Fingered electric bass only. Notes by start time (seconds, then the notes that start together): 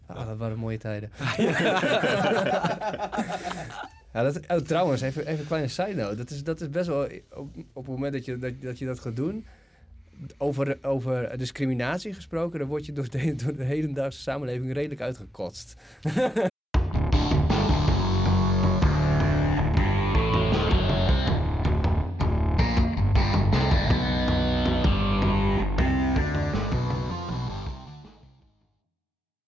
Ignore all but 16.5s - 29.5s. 16.94 D1
17.12 D1
17.30 D1
17.49 G1
17.69 D1
17.88 F#1
18.82 D1
19.58 D1
19.77 G1
20.14 A1
20.51 D1
20.71 F#1
21.09 C2
21.27 D1
21.65 D1
22.22 D1
22.59 A#1
22.97 G1
23.15 G1
23.35 G1
23.53 C2
23.72 G1
23.91 B1
24.85 G1
25.59 G1
25.79 C2
26.16 D2
26.54 G1
26.72 B1
27.10 F2
27.29 B1
27.48 G1
27.66 C2
27.85 D2
28.04 G#1
28.23 C2
28.42 G#1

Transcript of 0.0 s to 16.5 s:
Ah, dat waren mooie tijden. ja, dat, oh, trouwens, even, even een kleine side note. Dat is, dat is best wel, op, op het moment dat je dat, dat, je dat gaat doen, over, over discriminatie gesproken, dan word je door de, door de hedendaagse samenleving redelijk uitgekotst.